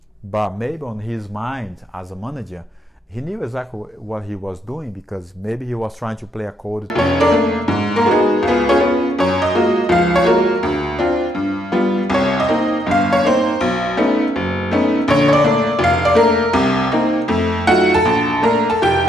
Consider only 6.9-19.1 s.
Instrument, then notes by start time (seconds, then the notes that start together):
honky-tonk piano
6.95 F1 C#5
7.00 C#4
7.20 D4 A4 A#4 D5
7.32 A3 A#3 D4
7.68 G#2
7.96 A#3 A#4
8.06 G#3 B3 F#4
8.11 G#3 B3 D#4 G#4
8.43 C#2
8.47 B3 F4 G#4 B4
8.69 C#4 F4 G#4 C#5
8.80 B3 C#4 F4
9.19 F#2 C#5
9.42 D#5
9.55 G#3 A#3 F4 F#4
9.89 C#2 F3 F5
10.16 C#5
10.24 G#3 A#3 F4 F#4 A#4
10.63 D2
10.99 C4 D4 F4
11.35 G2
11.72 G3 B3 F4
12.10 C2 C3
12.14 C#5
12.40 D#5
12.49 A#3 C4 D#4
12.86 G1 G2
12.91 F5
13.13 C#5
13.25 A#3 C4 D#4 C5
13.61 B1
13.97 A3 B3 C#4 D#4
14.36 F#1
14.71 A3 B3 C#4 D#4
15.08 A#1 D3 C#5
15.28 C#5
15.33 D5
15.44 A3 A#3 D4
15.79 F1
15.84 F5
16.05 D5
16.15 A3 A#3 D4 A#4
16.53 C2 C3
16.92 A#3 C4 D#4
17.28 F2 A3
17.67 F#3 A3 D#4 F4 F#4 F#5
17.94 A4 A5
18.05 A#1
18.42 A3 A#3 D4 A#4 A#5
18.70 A4 A5
18.82 F1 G4 G5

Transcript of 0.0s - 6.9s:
but maybe on his mind as a manager he knew exactly what he was doing because maybe he was trying to play according